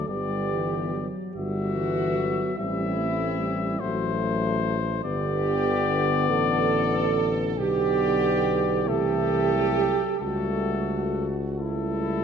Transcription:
0.06 1.07 G1 medium
0.06 0.50 G3 medium
0.06 1.07 B3 medium
0.06 1.17 G4 loud
0.06 1.07 D5 medium
0.50 0.94 E3 medium
0.93 1.33 F#3 medium
1.34 2.54 G1 medium
1.34 1.76 G3 medium
1.34 2.53 B3 medium
1.34 2.55 F#4 loud
1.34 2.54 E5 medium
1.75 2.17 E3 medium
2.16 2.57 F#3 medium
2.56 3.79 A1 medium
2.56 2.98 G3 medium
2.56 3.82 C4 medium
2.56 3.77 E4 loud
2.56 3.81 E5 medium
2.97 3.40 A3 medium
3.38 3.80 G3 medium
3.78 5.03 A1 medium
3.78 4.88 F#3 medium
3.78 5.03 A3 medium
3.78 4.21 F#4 loud
3.78 5.04 C5 medium
5.04 6.30 G1 medium
5.04 7.54 D3 medium
5.04 7.54 B3 medium
5.04 6.25 G4 loud
5.04 7.41 D5 medium
6.29 7.58 A1 medium
6.29 7.58 A4 loud
7.57 8.88 B1 medium
7.57 8.87 D3 medium
7.57 8.89 B3 medium
7.57 8.86 G4 loud
7.57 8.90 D5 medium
8.86 10.04 C2 medium
8.86 9.54 E3 medium
8.86 10.03 A3 medium
8.86 10.18 G4 loud
8.86 10.20 A4 medium
9.53 10.19 F#3 medium
10.19 12.24 C#2 medium
10.19 11.26 G3 medium
10.19 11.27 A3 medium
10.19 11.60 F#4 loud
10.19 11.27 A4 medium
11.57 12.24 G3 medium
11.57 12.24 A3 medium
11.57 12.24 E4 loud
11.57 12.24 A4 medium

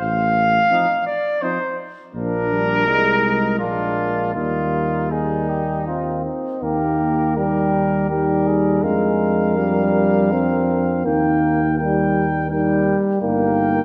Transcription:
0.00 0.60 A1 soft
0.00 1.04 F5 medium
0.71 0.88 F3 soft
0.71 0.87 C4 soft
0.71 0.88 D#4 soft
1.06 1.44 D5 medium
1.42 1.59 F3 soft
1.42 1.58 C4 soft
1.42 1.59 D#4 soft
1.42 1.78 C5 soft
2.14 2.88 A#1 soft
2.14 2.53 F3 soft
2.14 2.88 A#3 soft
2.14 2.89 D4 soft
2.14 3.56 A#4 medium
2.52 2.89 G3 soft
2.87 3.62 C2 soft
2.87 3.61 G#3 soft
2.87 3.59 G#3 soft
2.87 3.61 D#4 soft
3.59 4.35 A#1 soft
3.59 4.37 G#3 soft
3.59 4.35 A#3 soft
3.59 4.34 D4 soft
3.59 4.33 F4 medium
4.34 6.26 D#2 soft
4.34 5.11 G3 soft
4.34 5.10 A#3 soft
4.34 5.10 D#4 soft
4.34 5.12 F4 soft
5.11 5.86 G3 soft
5.11 6.28 A#3 soft
5.11 6.25 D#4 soft
5.11 5.51 G#4 soft
5.49 5.86 G4 soft
5.87 6.65 C4 soft
5.87 6.24 F4 soft
6.25 6.62 D#4 soft
6.62 8.79 D#2 soft
6.62 7.39 A#3 soft
6.62 7.33 D#4 soft
6.62 7.33 G4 soft
6.62 7.32 A#4 soft
7.36 8.09 G3 medium
7.36 8.09 D#4 soft
7.36 8.09 G4 soft
7.36 8.08 A#4 soft
8.10 8.85 G3 medium
8.10 8.85 D#4 soft
8.10 8.49 G4 soft
8.10 8.84 A#4 soft
8.47 8.85 G#4 soft
8.82 11.02 F2 soft
8.82 9.58 G#3 medium
8.82 11.05 D4 soft
8.82 10.89 A#4 soft
8.82 11.05 F5 soft
9.56 10.34 G3 medium
10.32 11.07 C4 medium
11.05 12.92 D#2 soft
11.05 11.62 A#3 medium
11.05 11.77 D#4 soft
11.05 11.77 A#4 soft
11.05 11.77 G5 soft
11.78 12.25 G3 medium
11.78 12.50 D#4 soft
11.78 12.49 A#4 soft
11.78 12.49 G5 soft
12.50 13.18 G3 medium
12.50 12.96 D#4 soft
12.50 12.97 A#4 soft
12.50 12.96 G5 soft
13.21 13.85 G1 soft
13.21 13.85 A#3 medium
13.21 13.85 D#4 medium
13.21 13.85 A#4 soft
13.21 13.85 G5 medium

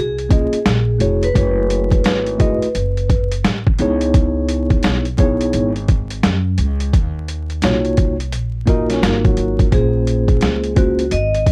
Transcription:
0.00 0.50 C2 medium
0.00 1.27 G#4 loud
0.19 closed hi-hat soft
0.29 0.57 A#3 medium
0.29 0.58 C#4 medium
0.29 0.58 F4 medium
0.29 0.58 G#4 medium
0.29 0.59 D#5 medium
0.29 kick loud
0.29 closed hi-hat medium
0.52 muted upright bass stroke soft
0.52 closed hi-hat medium
0.66 0.99 A#1 loud
0.66 snare loud
0.66 closed hi-hat medium
0.99 1.34 F1 medium
0.99 1.27 A3 medium
0.99 1.27 E4 medium
0.99 1.27 F#4 medium
0.99 1.28 G#4 medium
0.99 1.28 C#5 medium
0.99 closed hi-hat medium
1.23 3.28 B4 loud
1.23 closed hi-hat soft
1.34 2.02 F#1 loud
1.34 2.34 A3 medium
1.34 2.35 E4 medium
1.34 2.35 F#4 medium
1.34 2.35 G#4 medium
1.34 2.36 C#5 medium
1.34 kick loud
1.34 closed hi-hat medium
1.70 closed hi-hat medium
1.91 kick medium
1.91 closed hi-hat soft
2.04 2.59 G#1 medium
2.04 snare loud
2.04 closed hi-hat medium
2.26 closed hi-hat soft
2.38 2.66 A3 medium
2.38 2.67 E4 medium
2.38 2.67 F#4 medium
2.38 2.67 G#4 medium
2.38 2.68 D#5 medium
2.38 kick loud
2.38 closed hi-hat medium
2.62 muted upright bass stroke soft
2.62 closed hi-hat medium
2.75 3.41 F#1 medium
2.75 closed hi-hat medium
2.97 closed hi-hat soft
3.10 kick medium
3.10 closed hi-hat medium
3.32 closed hi-hat medium
3.45 3.78 A1 medium
3.45 snare loud
3.45 closed hi-hat medium
3.67 kick medium
3.79 4.80 C#2 loud
3.79 5.04 B3 medium
3.79 5.05 D#4 medium
3.79 5.05 E4 medium
3.79 5.05 G#4 medium
3.79 5.06 C#5 loud
3.79 closed hi-hat medium
4.01 closed hi-hat medium
4.14 kick loud
4.14 closed hi-hat medium
4.48 closed hi-hat medium
4.70 kick medium
4.70 closed hi-hat soft
4.83 5.50 B1 medium
4.83 snare loud
4.83 closed hi-hat medium
5.05 closed hi-hat soft
5.18 5.71 B3 medium
5.18 5.71 D#4 medium
5.18 5.71 E4 medium
5.18 5.72 G#4 medium
5.18 5.72 C#5 loud
5.18 kick loud
5.18 closed hi-hat medium
5.41 closed hi-hat medium
5.53 6.20 G#1 medium
5.53 closed hi-hat medium
5.76 closed hi-hat soft
5.88 kick loud
5.88 closed hi-hat medium
6.10 closed hi-hat medium
6.23 6.57 F#2 medium
6.23 snare loud
6.23 closed hi-hat medium
6.58 6.91 C#2 loud
6.58 closed hi-hat medium
6.80 closed hi-hat medium
6.93 7.64 D#2 loud
6.93 kick loud
6.93 closed hi-hat medium
7.28 closed hi-hat medium
7.50 closed hi-hat soft
7.62 8.32 C2 medium
7.62 8.15 A#3 medium
7.62 8.15 D#4 medium
7.62 8.16 F4 medium
7.62 8.16 F#4 medium
7.62 8.16 C#5 medium
7.62 snare medium
7.62 closed hi-hat medium
7.85 closed hi-hat soft
7.97 kick medium
7.97 closed hi-hat medium
8.20 closed hi-hat medium
8.32 9.04 A#1 medium
8.32 closed hi-hat medium
8.66 9.66 A#3 medium
8.66 9.67 D#4 medium
8.66 8.92 D#4 medium
8.66 9.67 F4 medium
8.66 9.67 F#4 medium
8.66 9.68 A#4 medium
8.66 kick loud
8.66 closed hi-hat medium
8.90 9.05 C#4 medium
8.90 snare soft
8.90 closed hi-hat medium
9.02 9.36 G#1 medium
9.02 9.24 A#3 medium
9.02 snare loud
9.02 closed hi-hat medium
9.25 9.70 F#3 medium
9.25 kick loud
9.25 closed hi-hat soft
9.37 9.71 G#1 medium
9.37 closed hi-hat medium
9.59 kick medium
9.59 closed hi-hat medium
9.71 10.39 A#1 loud
9.71 10.71 A#3 medium
9.71 10.71 C#4 medium
9.71 10.72 F4 medium
9.71 10.72 G#4 medium
9.71 10.74 G#4 medium
9.71 10.72 C5 medium
9.71 kick loud
9.71 closed hi-hat medium
10.07 closed hi-hat medium
10.28 kick medium
10.28 closed hi-hat soft
10.41 11.13 C#2 medium
10.41 snare medium
10.41 closed hi-hat medium
10.64 closed hi-hat soft
10.76 11.03 A#3 medium
10.76 11.04 C#4 medium
10.76 11.04 F4 medium
10.76 11.10 F#4 medium
10.76 11.04 G#4 medium
10.76 11.05 C5 medium
10.76 kick loud
10.76 closed hi-hat medium
10.99 closed hi-hat medium
11.11 11.52 G#1 medium
11.11 11.52 D#5 loud
11.11 closed hi-hat medium
11.34 closed hi-hat soft
11.46 kick loud
11.46 closed hi-hat medium

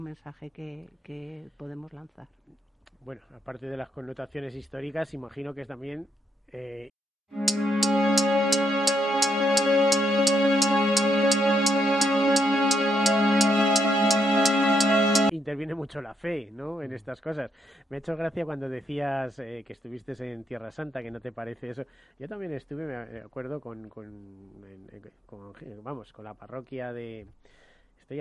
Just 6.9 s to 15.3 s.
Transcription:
7.31 15.29 G#3 medium
7.31 15.29 C#4 medium
7.31 12.91 C#5 medium
7.48 closed hi-hat medium
7.55 15.29 C#4 medium
7.81 15.29 G#4 medium
7.81 closed hi-hat medium
7.92 13.52 C#5 medium
8.18 closed hi-hat medium
8.52 closed hi-hat medium
8.87 closed hi-hat medium
9.22 closed hi-hat medium
9.57 closed hi-hat medium
9.92 closed hi-hat medium
10.27 closed hi-hat medium
10.62 closed hi-hat medium
10.97 closed hi-hat medium
11.32 closed hi-hat medium
11.66 closed hi-hat medium
12.01 closed hi-hat medium
12.36 closed hi-hat medium
12.71 closed hi-hat medium
12.88 15.29 E5 medium
13.06 closed hi-hat medium
13.41 closed hi-hat medium
13.51 15.29 E5 medium
13.76 closed hi-hat medium
14.11 closed hi-hat medium
14.45 closed hi-hat medium
14.80 closed hi-hat medium
15.15 closed hi-hat medium

